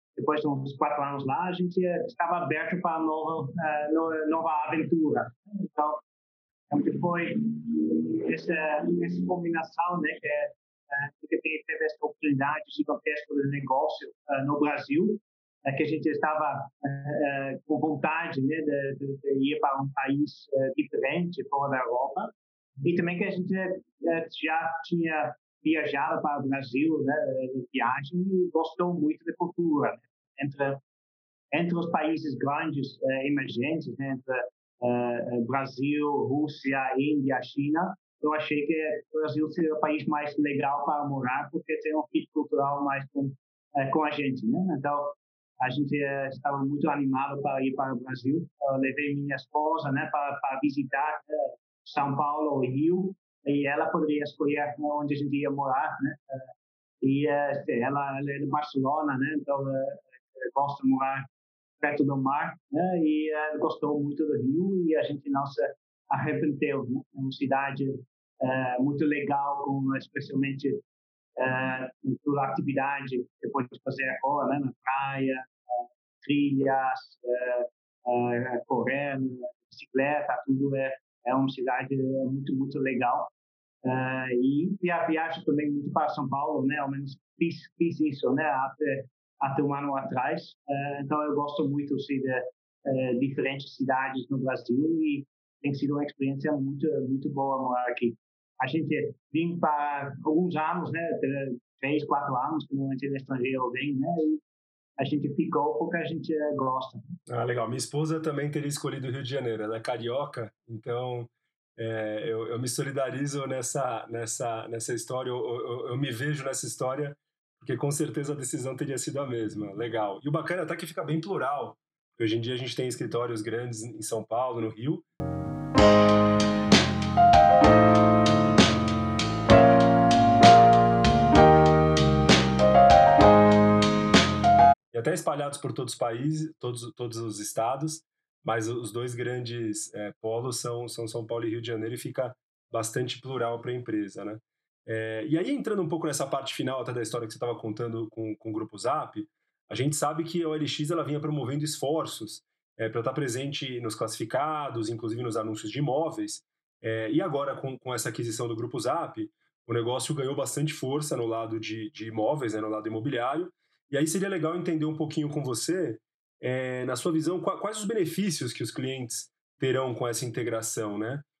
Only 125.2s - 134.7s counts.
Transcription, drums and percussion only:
125.78 kick loud
125.78 crash medium
126.09 ride soft
126.40 ride medium
126.72 snare loud
126.72 ride medium
127.02 ride soft
127.33 kick medium
127.33 ride medium
127.64 kick medium
127.64 ride medium
127.95 ride soft
128.26 ride medium
128.58 snare loud
128.58 ride medium
128.88 ride soft
129.19 ride medium
129.50 kick loud
129.50 ride medium
129.80 ride soft
130.11 ride medium
130.43 snare loud
130.43 ride medium
130.73 ride soft
131.04 kick medium
131.04 ride medium
131.35 kick medium
131.35 ride medium
131.66 ride soft
131.97 ride medium
132.29 snare loud
132.29 ride medium
132.59 ride soft
132.90 kick medium
132.90 ride medium
133.21 kick loud
133.21 ride medium
133.51 ride soft
133.82 ride medium
134.14 snare loud
134.14 ride medium
134.44 ride soft

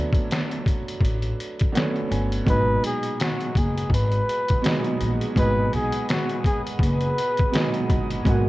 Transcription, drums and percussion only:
0.12 kick loud
0.12 closed hi-hat soft
0.31 finger snap medium
0.31 snare loud
0.31 closed hi-hat medium
0.51 closed hi-hat soft
0.66 kick medium
0.66 closed hi-hat medium
0.88 closed hi-hat soft
1.01 kick medium
1.05 closed hi-hat medium
1.22 closed hi-hat soft
1.40 closed hi-hat medium
1.60 kick medium
1.60 closed hi-hat medium
1.75 finger snap medium
1.75 snare loud
1.75 closed hi-hat medium
1.96 closed hi-hat soft
2.12 closed hi-hat medium
2.32 closed hi-hat soft
2.47 kick loud
2.47 closed hi-hat medium
2.84 closed hi-hat medium
3.03 closed hi-hat soft
3.20 finger snap medium
3.20 snare loud
3.20 closed hi-hat medium
3.41 closed hi-hat soft
3.55 kick medium
3.55 closed hi-hat medium
3.77 closed hi-hat soft
3.90 kick medium
3.94 closed hi-hat medium
4.12 closed hi-hat soft
4.29 closed hi-hat medium
4.49 kick medium
4.49 closed hi-hat soft
4.64 finger snap medium
4.64 snare loud
4.64 closed hi-hat medium
4.85 closed hi-hat soft
5.01 closed hi-hat medium
5.21 closed hi-hat soft
5.36 kick loud
5.36 closed hi-hat medium
5.73 closed hi-hat medium
5.92 closed hi-hat soft
6.09 finger snap medium
6.09 snare loud
6.09 closed hi-hat medium
6.30 closed hi-hat soft
6.44 kick medium
6.44 closed hi-hat medium
6.67 closed hi-hat soft
6.79 kick medium
6.79 closed hi-hat medium
7.00 closed hi-hat soft
7.18 closed hi-hat medium
7.37 kick medium
7.37 closed hi-hat soft
7.53 finger snap medium
7.53 snare loud
7.53 closed hi-hat medium
7.74 closed hi-hat soft
7.90 kick medium
7.90 closed hi-hat medium
8.10 closed hi-hat soft
8.25 kick loud
8.25 closed hi-hat medium

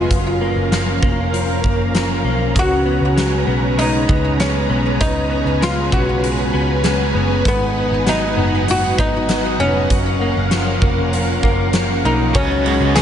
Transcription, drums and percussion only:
0.11 kick medium
0.11 closed hi-hat medium
0.72 snare medium
0.72 closed hi-hat medium
1.03 kick medium
1.34 closed hi-hat medium
1.64 kick medium
1.95 snare medium
1.95 closed hi-hat medium
2.56 kick medium
2.56 closed hi-hat medium
3.18 snare medium
3.18 closed hi-hat medium
3.79 closed hi-hat medium
4.09 kick medium
4.40 snare medium
4.40 closed hi-hat medium
5.01 kick medium
5.01 closed hi-hat medium
5.62 snare medium
5.62 closed hi-hat medium
5.92 kick medium
6.24 closed hi-hat medium
6.84 snare medium
6.84 closed hi-hat medium
7.45 kick medium
7.45 closed hi-hat medium
8.07 snare medium
8.07 closed hi-hat medium
8.68 closed hi-hat medium
8.98 kick medium
9.29 snare medium
9.29 closed hi-hat medium
9.90 kick medium
9.90 closed hi-hat medium
10.51 snare medium
10.51 closed hi-hat medium
10.82 kick medium
11.13 closed hi-hat medium
11.43 kick medium
11.73 snare loud
11.73 closed hi-hat medium
12.34 kick loud
12.34 ride medium
12.66 ride soft
12.96 snare loud
12.96 ride medium
12.96 tambourine medium

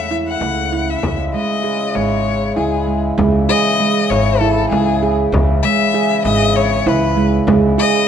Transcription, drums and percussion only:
0.41 frame drum soft
0.72 frame drum soft
1.03 frame drum medium
1.95 frame drum soft
2.57 frame drum soft
3.19 frame drum medium
4.12 frame drum soft
4.72 frame drum soft
5.03 frame drum soft
5.34 frame drum medium
6.25 frame drum medium
6.87 frame drum medium
7.18 frame drum soft
7.48 frame drum medium

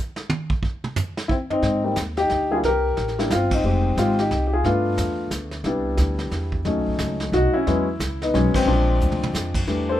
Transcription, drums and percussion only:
0.16 snare soft
0.30 high tom loud
0.50 kick medium
0.63 kick medium
0.84 mid tom medium
0.96 floor tom loud
0.96 hi-hat pedal medium
1.17 snare medium
1.29 kick medium
1.50 floor tom soft
1.62 brush sweep soft
1.62 snare soft
1.96 snare medium
1.96 hi-hat pedal medium
2.17 snare soft
2.30 snare soft
2.63 brush sweep soft
2.63 snare soft
2.97 snare soft
3.08 snare soft
3.19 snare soft
3.30 snare medium
3.30 hi-hat pedal medium
3.51 kick medium
3.51 crash medium
3.64 brush sweep soft
3.98 snare medium
3.98 hi-hat pedal soft
4.19 snare soft
4.31 snare soft
4.64 brush sweep soft
4.64 snare soft
4.98 snare medium
4.98 hi-hat pedal medium
5.31 snare medium
5.31 hi-hat pedal medium
5.51 snare soft
5.64 brush sweep soft
5.64 snare soft
5.97 snare medium
5.97 hi-hat pedal medium
6.19 snare soft
6.31 snare soft
6.52 kick medium
6.65 brush sweep soft
6.65 snare soft
6.99 snare medium
6.99 hi-hat pedal soft
7.20 snare soft
7.33 snare soft
7.67 brush sweep soft
7.67 snare soft
8.00 snare medium
8.00 hi-hat pedal medium
8.22 snare soft
8.35 snare soft
8.54 kick medium
8.54 crash medium
8.68 brush sweep soft
9.01 hi-hat pedal medium
9.12 mid tom medium
9.23 mid tom medium
9.35 snare medium
9.35 hi-hat pedal medium
9.54 kick medium
9.54 crash medium
9.67 brush sweep soft
9.67 snare soft

